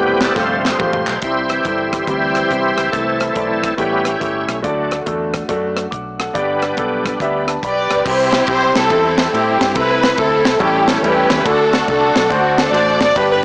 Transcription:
Already playing: E1 A2 C3 G3 A3 B3 E4 G4 C5
0.21 kick, snare, clap, closed hi-hat
0.25 A4
0.35 G1 G2 C3 F3 A3 F4 G4 C5, kick, snare
0.39 A3 C5
0.65 snare, clap
0.79 A1 A3 F4 G4 C5, kick, mid tom
0.93 floor tom
1.07 B1, clap
1.22 C2 C3 E3 G3 C4 E4 G4 C5, kick, closed hi-hat
1.49 E3 G3 C4, cross-stick, closed hi-hat
1.65 G1 G3 C4 E4 A4, kick, closed hi-hat
1.93 kick, cross-stick, closed hi-hat
2.07 D2 G3 C4 E4 G4 C5, kick, closed hi-hat
2.35 cross-stick, closed hi-hat
2.50 C2 G3 C4 E4 G4, kick, closed hi-hat
2.77 C#2, cross-stick, closed hi-hat
2.91 C2 C3 E3 A3 C4 E4 A4, kick, closed hi-hat
2.96 C5
3.20 cross-stick, closed hi-hat
3.35 B1 A3 C4 E4 D5, kick, closed hi-hat
3.64 kick, cross-stick, closed hi-hat
3.77 A1 A2 G3 A3 B3 C#4 E4 G4 C#5, kick, closed hi-hat
4.05 cross-stick, closed hi-hat
4.20 G1 A3 E4 G4 C#5, kick, closed hi-hat
4.49 B1, cross-stick, closed hi-hat
4.62 D2 D3 F#3 A3 D4 F#4 D5, kick, closed hi-hat
4.91 cross-stick, closed hi-hat
5.06 E2 A3 D4 F#4 A4, kick, closed hi-hat
5.34 kick, cross-stick, closed hi-hat
5.49 F#2 A3 D4 F#4 A4, kick, closed hi-hat
5.77 cross-stick, closed hi-hat
5.91 B1 F#5 D6, kick, closed hi-hat
6.19 A4 F#5, cross-stick, closed hi-hat
6.33 G1 G2 G3 B3 D4 G4 D5, kick, closed hi-hat
6.62 cross-stick, closed hi-hat
6.77 B1 B3 D4 G4 A4, kick, closed hi-hat
7.06 kick, cross-stick, closed hi-hat
7.20 D2 G3 B3 D4 G4 E5, kick, closed hi-hat
7.48 A5, cross-stick, closed hi-hat
7.63 B1 G4 B4 D5 B5, kick, closed hi-hat
7.91 C#2 B4 G5, cross-stick, closed hi-hat
8.05 C2 C3 G3 C4 E4 G4 C5, kick, crash
8.32 snare, ride
8.47 B1 C4 E4 G4 C5, kick, ride
8.75 C2 C4 E4 A4, snare, ride
8.90 E2 C4 E4 A4, kick, ride
9.18 snare, ride
9.33 A2 C4 E4 G4 A4, ride
9.61 G2, kick, snare, ride
9.75 C2 C3 A3 C4 E4 A4 B4, kick, ride
10.03 snare, ride
10.17 D2 C4 E4 A4, kick, ride
10.45 C2, snare, ride
10.59 A1 A2 E3 G3 A3 C#4 E4 G4 A4, kick, ride
10.88 A4, snare, ride
11.02 E2 G3 A3 C#4 E4 G4 A4 B4, ride
11.30 D#2, kick, snare, ride
11.45 D2 D3 A3 D4 E4 F#4 A4, kick, ride
11.51 F#4
11.73 snare, ride
11.87 C2 D4 F#4 A4, kick, ride
12.16 B1, snare, ride
12.30 D2 A3 D4 F#4 C5, kick, ride
12.58 A4, snare, ride
12.71 A1 D4 F#4 C5 D5, ride
13.01 G#1 D5, kick, snare, ride
13.15 G1 G2 B3 D4 G4 B4, kick, ride
13.31 D4 G4 B4

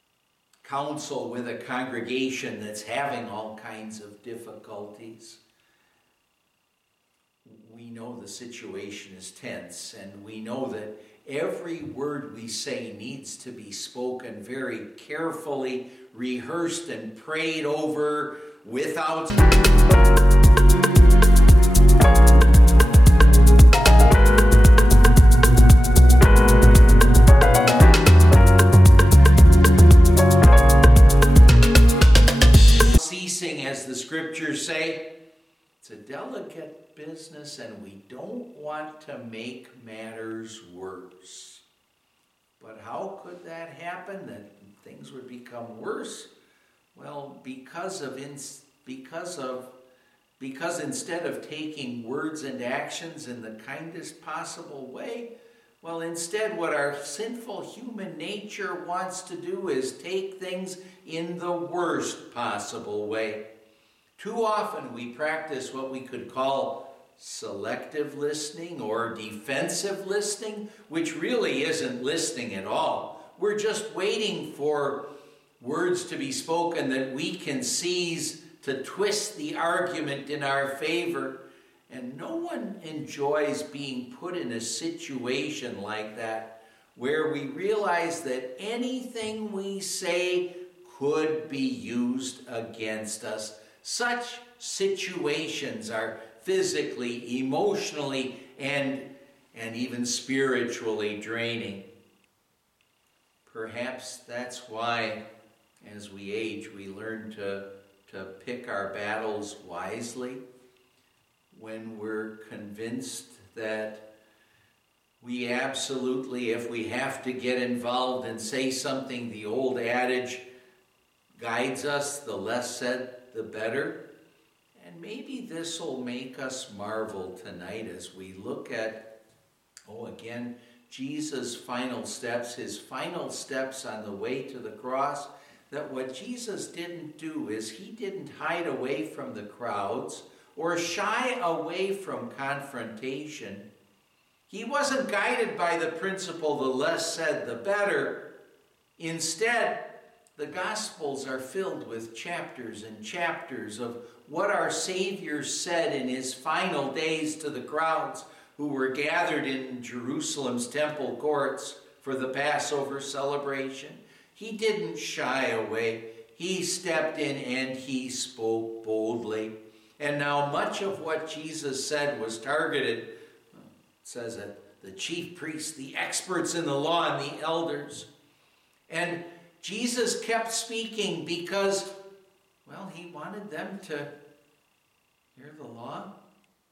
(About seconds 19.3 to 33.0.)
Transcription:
Already playing: G#3 F#4 F#5
19.38 E1 D3 E3 G3 D4 F#4 G4, kick, shaker
19.52 snare, shaker
19.64 E1, snare, shaker
19.78 shaker
19.89 F#1 C#3 F#3 C#4 F4, kick, shaker
19.94 A#4
20.05 shaker
20.17 cross-stick, shaker
20.31 shaker
20.44 kick, shaker
20.57 cross-stick, shaker
20.70 shaker
20.83 cross-stick, shaker
20.96 F#1, kick, shaker
21.10 shaker
21.22 cross-stick, shaker
21.36 shaker
21.49 kick, shaker
21.63 shaker
21.75 F#1, shaker
21.89 shaker
22.00 A#1 A#2 A#3 F4 G#4, kick, shaker
22.04 C#5
22.15 shaker
22.27 shaker
22.41 cross-stick, shaker
22.54 kick, shaker
22.68 shaker
22.80 cross-stick, shaker
22.94 kick, shaker
23.06 A#1, kick, shaker
23.20 cross-stick, shaker
23.34 shaker
23.47 shaker
23.59 kick, shaker
23.73 F5 A#5, snare, shaker
23.86 A#1 D#5 G#5, snare, shaker
23.99 A#4 F5, shaker
24.10 G#1 B2 G#3 F#4 A#4 F#5, kick, shaker
24.15 B4
24.26 shaker
24.38 cross-stick, shaker
24.52 G#1, shaker
24.65 kick, shaker
24.78 cross-stick, shaker
24.91 F#1, shaker
25.05 cross-stick, shaker
25.17 G#1, kick, shaker
25.32 shaker
25.43 cross-stick, shaker
25.57 G#1, shaker
25.70 kick, shaker
25.84 shaker
25.96 B1, shaker
26.10 shaker
26.21 G#1 G#3 F#4 A#4, kick, shaker
26.25 B4
26.36 shaker
26.48 shaker
26.62 G#1, shaker
26.75 kick, shaker
26.89 F#1, shaker
27.01 cross-stick, shaker
27.15 G#1, shaker
27.27 G#4 C#5, kick, shaker
27.41 B4 F5, cross-stick, shaker
27.55 C#5 F#5, shaker
27.68 D#5 G#5, snare, shaker
27.80 D3 E3 G3 D4 F#4 G4, kick, shaker
27.94 snare, shaker
28.07 E2, snare, shaker
28.20 shaker
28.31 F#2 C#3 F#3 C#4 F4, kick, shaker
28.35 A#4
28.47 shaker
28.59 cross-stick, shaker
28.73 F#2, shaker
28.86 kick, shaker
28.99 cross-stick, shaker
29.12 C#2, shaker
29.25 cross-stick, shaker
29.38 D#2, kick, shaker
29.53 shaker
29.64 cross-stick, shaker
29.78 D#2, shaker
29.91 kick, shaker
30.05 shaker
30.17 F#2 F#3 C#4 F4 C#5, shaker
30.31 shaker
30.42 A#1 A#3 F4 G#4, kick, shaker
30.46 C5
30.52 C#5
30.57 shaker
30.70 shaker
30.83 A#1, cross-stick, shaker
30.96 kick, shaker
31.10 G#1, shaker
31.22 cross-stick, shaker
31.36 A#1, kick, shaker
31.49 A#2, kick, snare, shaker
31.63 snare, shaker
31.75 A#1, snare, shaker
31.89 shaker
32.01 A#1, kick, snare, shaker
32.15 G#1, snare, shaker
32.28 snare, shaker
32.41 A#1, snare, shaker
32.54 G#1 B2 A#3 F#4, kick, crash, shaker
32.68 shaker
32.80 cross-stick, open hi-hat, shaker
32.94 G#1, shaker

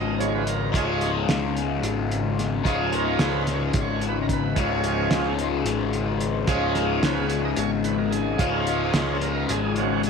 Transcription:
Already playing: G#1 C#2 G#2 C#3 G#3 F4 D#5
0.18 F3 G#3 C#4 C#5, closed hi-hat
0.35 B4
0.47 A#4, closed hi-hat
0.72 C#1 C#2 G#2 C#3 G#3 F4, kick, closed hi-hat
0.76 F3 G#3 C#4 G#4
1.01 closed hi-hat
1.29 C#2, snare, closed hi-hat
1.57 closed hi-hat
1.83 G#1, closed hi-hat
2.11 closed hi-hat
2.39 snare, closed hi-hat
2.64 C#1 C#2 G#2 C#3 F3 G#3 C#4 F4, kick, closed hi-hat
2.68 G#4
2.92 A#4, closed hi-hat
3.19 C#2, snare, closed hi-hat
3.24 B4
3.47 snare, closed hi-hat
3.54 C#5
3.67 D#5
3.73 G#1, kick, closed hi-hat
3.81 C#5
4.01 closed hi-hat
4.08 B4
4.22 A#4
4.29 kick, closed hi-hat
4.33 B4
4.55 C#1 C#2 G#2 C#3 F3 G#3 C#4 F4, kick, closed hi-hat
4.59 C#5
4.84 closed hi-hat
5.11 C#2, snare, closed hi-hat
5.39 closed hi-hat
5.65 G#1, closed hi-hat
5.93 closed hi-hat
6.20 closed hi-hat
6.47 C#1 C#2 G#2 C#3 F3 G#3 C#4 F4 G#4, kick, closed hi-hat
6.74 A#4, snare, closed hi-hat
7.02 C#2 B4, snare, closed hi-hat
7.29 C#5, closed hi-hat
7.45 D#5
7.56 G#1 C#5, closed hi-hat
7.84 B4, closed hi-hat
7.98 A#4
8.10 G#4, closed hi-hat
8.38 C#1 C#2 G#2 C#3 F3 G#3 C#4 F4, kick, closed hi-hat
8.67 closed hi-hat
8.94 C#2, snare, closed hi-hat
9.21 A#4, closed hi-hat
9.49 G#1 G#4, closed hi-hat
9.76 F3 G#3 C#4, closed hi-hat
9.80 F#4
10.03 closed hi-hat

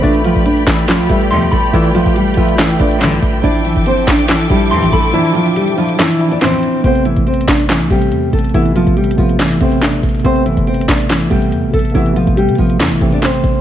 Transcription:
Already playing: D5 B5
0.02 A1 A3 D4 F4 G4 B4 D5 G5, closed hi-hat
0.14 closed hi-hat
0.24 F3 F4, closed hi-hat
0.36 A1, closed hi-hat
0.46 D4 D5, closed hi-hat
0.57 closed hi-hat
0.67 A1 E3 E4, snare, clap
0.78 closed hi-hat
0.88 F3 F4, snare, clap, closed hi-hat
1.00 C2, closed hi-hat
1.09 A1 G3 A3 F4 G4 B4 E5, closed hi-hat
1.21 closed hi-hat
1.31 D2 E2 B2 F3 C6, closed hi-hat
1.42 closed hi-hat
1.51 A1 A3 A4 B5, closed hi-hat
1.73 A1 E3 A3 E4 F4 B4 D5, closed hi-hat
1.85 closed hi-hat
1.94 F3 F4, closed hi-hat
2.06 A1, closed hi-hat
2.16 G3 G4, closed hi-hat
2.27 closed hi-hat
2.36 A1 F3 A3 F4 B4 E5, open hi-hat
2.48 closed hi-hat
2.58 E3 E4, snare, clap, closed hi-hat
2.70 closed hi-hat
2.79 A1 A3 D4 F4 B4 D5, closed hi-hat
2.91 closed hi-hat
3.01 B1 G2 D3 E3 E4, snare, clap, closed hi-hat
3.12 closed hi-hat
3.22 A1, closed hi-hat
3.42 A1 F3 D4 E4 A4 D5 E5 D6, closed hi-hat
3.55 closed hi-hat
3.65 E3 E4, closed hi-hat
3.76 G1, closed hi-hat
3.86 C4 C5, closed hi-hat
3.97 closed hi-hat
4.07 A1 D4 D5, snare, clap
4.19 closed hi-hat
4.29 E3 E4, snare, clap, closed hi-hat
4.40 closed hi-hat
4.50 A1 F3 G3 D4 E4 G4, closed hi-hat
4.61 closed hi-hat
4.71 A1 E2 F2 E3 C6, closed hi-hat
4.83 A1, closed hi-hat
4.93 A1 A3 A4 B5, closed hi-hat
5.13 E3 F3 D4 E4, closed hi-hat
5.25 closed hi-hat
5.35 F3 F4, closed hi-hat
5.46 closed hi-hat
5.56 G3 G4, closed hi-hat
5.68 closed hi-hat
5.77 F3 D4 E4 F4, open hi-hat
5.89 closed hi-hat
5.99 E3 E4, snare, clap, closed hi-hat
6.10 closed hi-hat
6.19 F3 D4 E4, closed hi-hat
6.31 D4 D5, closed hi-hat
6.41 A1 F2 E3 C4 C5, snare, clap, closed hi-hat
6.53 closed hi-hat
6.63 closed hi-hat
6.84 A1 C3 A3 B3 C4 C5, closed hi-hat
6.95 closed hi-hat
7.05 E3 E4, closed hi-hat
7.16 A1, closed hi-hat
7.27 C4 C5, closed hi-hat
7.34 closed hi-hat
7.41 closed hi-hat
7.48 A1 D4 D5, snare, clap
7.59 closed hi-hat
7.69 E3 E4, snare, clap, closed hi-hat
7.80 C2, closed hi-hat
7.90 A1 C3 G3 A3 C4 G4, closed hi-hat
8.02 closed hi-hat
8.12 E2, closed hi-hat
8.33 A1 A3 A4, closed hi-hat
8.39 closed hi-hat
8.44 closed hi-hat
8.49 closed hi-hat
8.54 A1 C3 E3 A3 B3 E4, closed hi-hat
8.65 closed hi-hat
8.76 F3 F4, closed hi-hat
8.87 A1, closed hi-hat
8.97 G3 G4, closed hi-hat
9.04 closed hi-hat
9.11 closed hi-hat
9.17 A1 C3 F3 A3 B3 F4, open hi-hat
9.29 closed hi-hat
9.39 E3 E4, snare, clap, closed hi-hat
9.51 closed hi-hat
9.60 A1 C3 A3 B3 C4 C5, closed hi-hat
9.72 closed hi-hat
9.82 D4 D5, snare, clap, closed hi-hat
10.03 A1, closed hi-hat
10.09 closed hi-hat
10.15 closed hi-hat
10.20 C3, closed hi-hat
10.24 A1 A3 B3 C4 C5, closed hi-hat
10.36 closed hi-hat
10.46 E3 E4, closed hi-hat
10.57 G1, closed hi-hat
10.67 C4 C5, closed hi-hat
10.74 closed hi-hat
10.81 closed hi-hat
10.88 A1 D4 D5, snare, clap
11.00 closed hi-hat
11.09 E3 E4, snare, clap, closed hi-hat
11.21 closed hi-hat
11.29 A1 C3 G3 A3 B3 G4, closed hi-hat
11.42 closed hi-hat
11.52 E2, closed hi-hat
11.64 A1
11.73 A1 A3 A4, closed hi-hat
11.79 closed hi-hat
11.85 closed hi-hat
11.90 closed hi-hat
11.94 A1 C3 E3 A3 B3 E4, closed hi-hat
12.06 closed hi-hat
12.16 F3 F4, closed hi-hat
12.27 A1, closed hi-hat
12.37 G3 G4, closed hi-hat
12.49 C3, closed hi-hat
12.58 A1 C3 F3 A3 B3 F4, open hi-hat
12.70 closed hi-hat
12.80 E2 E3 E4, snare, clap, closed hi-hat
12.91 A1, closed hi-hat
13.00 A1 C3 A3 C4, closed hi-hat
13.12 D4 D5, closed hi-hat
13.22 C4 C5, snare, clap, closed hi-hat
13.34 closed hi-hat
13.44 A1, closed hi-hat

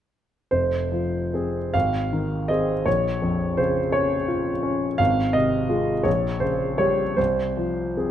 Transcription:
0.51 F1 C5
0.92 F3
1.34 C4 G#4
1.74 G#1 F5
2.13 D#3
2.48 C4 G#4 D#5
2.86 A#1 C#5
3.22 F2
3.57 C#3 C5
3.92 C#4 C#5
4.28 F4
4.63 C#4
4.98 G#1 F5
5.33 C3 D#5
5.69 G#3 F4
6.03 A#1 C#5
6.40 C#3 C5
6.78 G3 G4 C#5
7.17 C2 C5
7.57 F3
7.97 C4 G#4

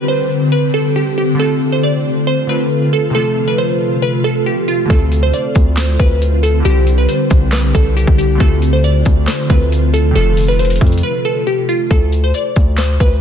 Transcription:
Already playing: D3 G3 C4 G4 C5
0.08 C5
0.52 B4
0.74 A4
0.96 G4
1.18 G4
1.35 D3 A3
1.39 C4 F4 A4
1.44 A4
1.72 C5
1.83 D5
2.27 C5
2.47 D3 A3 C4 F4 B4
2.52 A4
2.93 A4
3.10 C3 F3
3.15 C3 A3 F4 A4
3.20 A4
3.48 B4
3.58 C5
4.02 B4
4.24 A4
4.46 G4
4.68 F4
4.85 D3 A3
4.90 D2 D3 C4 F4 A4, kick, closed hi-hat
4.95 A4
5.12 closed hi-hat
5.23 C5
5.34 D5, closed hi-hat
5.55 D2, kick, closed hi-hat
5.77 C5, snare, clap, closed hi-hat
5.99 D2 B4, kick, closed hi-hat
6.22 closed hi-hat
6.43 A4, closed hi-hat
6.60 D3 G3
6.65 C2 C4 G4, closed hi-hat
6.70 C5
6.87 closed hi-hat
6.98 B4
7.09 C5, closed hi-hat
7.30 C2, kick, closed hi-hat
7.53 B4, snare, clap, closed hi-hat
7.75 C2 A4, kick, closed hi-hat
7.97 G4, closed hi-hat
8.07 C2, kick
8.18 G4, closed hi-hat
8.35 D3 A3
8.40 D2 C4 F4 A4, kick, closed hi-hat
8.45 A4
8.62 closed hi-hat
8.73 C5
8.84 D5, closed hi-hat
9.05 D2, kick, closed hi-hat
9.28 C5, snare, clap, closed hi-hat
9.47 D2 D3 A3 C4 F4 B4, kick, closed hi-hat
9.52 A4
9.72 closed hi-hat
9.94 A4, closed hi-hat
10.11 C3 F3
10.15 F1 C3 A3 F4 A4, closed hi-hat
10.21 A4
10.37 open hi-hat
10.48 B4
10.59 C5, closed hi-hat
10.65 closed hi-hat
10.70 closed hi-hat
10.76 closed hi-hat
10.81 F2, kick, closed hi-hat
10.87 closed hi-hat
10.92 closed hi-hat
10.98 closed hi-hat
11.03 B4
11.25 A4
11.47 G4
11.69 F4
11.91 D2 A4, kick, closed hi-hat
12.12 closed hi-hat
12.24 C5
12.34 D5, closed hi-hat
12.56 D2, kick, closed hi-hat
12.78 C5, snare, clap, closed hi-hat
13.00 D2 B4, kick, closed hi-hat

